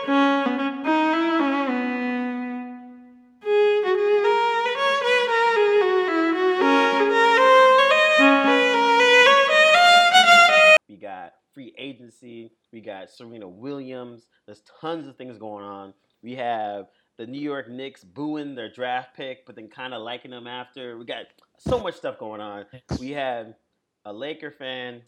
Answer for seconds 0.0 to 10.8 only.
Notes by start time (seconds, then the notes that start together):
0.05 C#4
0.46 B3
0.58 C#4
0.85 D#4
1.13 E4
1.39 C#4
1.69 B3
3.44 G#4
3.85 F#4
3.97 G#4
4.24 A#4
4.65 B4
4.77 C#5
5.04 B4
5.29 A#4
5.56 G#4
5.82 F#4
6.08 E4
6.34 F#4
6.60 C#4 A#4
7.00 G#4
7.12 A#4
7.37 C5
7.78 C#5
7.91 D#5
8.20 C#4
8.47 B4
8.74 A#4
8.99 B4
9.26 C#5
9.50 D#5
9.74 F5
10.13 F#5
10.26 F5
10.51 D#5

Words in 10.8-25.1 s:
We got free agency. We got Serena Williams. There's tons of things going on. We have the New York Knicks booing their draft pick, but then kind of liking them after. We got so much stuff going on. We have a Laker fan.